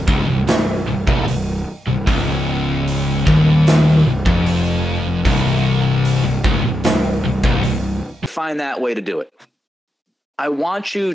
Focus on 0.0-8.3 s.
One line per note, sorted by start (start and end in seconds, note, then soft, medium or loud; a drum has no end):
0.07 0.26 C#1 loud
0.07 0.26 C#2 loud
0.07 kick loud
0.27 0.46 C1 medium
0.27 0.47 C2 medium
0.47 0.85 C1 medium
0.47 0.80 C2 medium
0.47 snare loud
0.47 open hi-hat medium
0.86 1.05 C1 medium
0.86 1.06 C2 medium
1.07 1.26 C1 loud
1.07 1.26 C2 loud
1.07 kick loud
1.26 1.64 C1 medium
1.26 1.59 C2 medium
1.26 open hi-hat medium
1.87 2.06 C1 medium
1.87 2.07 C2 medium
2.07 3.23 C#1 loud
2.07 3.25 C#2 loud
2.07 kick loud
2.07 open hi-hat medium
2.87 open hi-hat medium
3.27 4.02 D#1 loud
3.27 4.05 D#2 loud
3.27 kick loud
3.67 snare loud
3.67 open hi-hat medium
4.06 4.24 C1 medium
4.06 4.26 C2 medium
4.26 5.21 F1 loud
4.26 5.24 F2 loud
4.26 kick loud
4.46 open hi-hat medium
5.25 6.21 C1 loud
5.25 6.24 C2 loud
5.25 kick loud
5.25 open hi-hat medium
6.05 open hi-hat medium
6.24 6.43 C1 medium
6.24 6.44 C2 medium
6.44 6.63 C#1 loud
6.44 6.63 C#2 loud
6.44 kick loud
6.63 6.82 C1 medium
6.63 6.83 C2 medium
6.84 7.21 C1 medium
6.84 7.16 C2 medium
6.84 snare loud
6.84 open hi-hat medium
7.24 7.42 C1 medium
7.24 7.43 C2 medium
7.43 7.62 C1 loud
7.43 7.63 C2 loud
7.43 kick loud
7.63 8.01 C1 medium
7.63 7.96 C2 medium
7.63 open hi-hat medium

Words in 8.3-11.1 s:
find that way to do it, I want you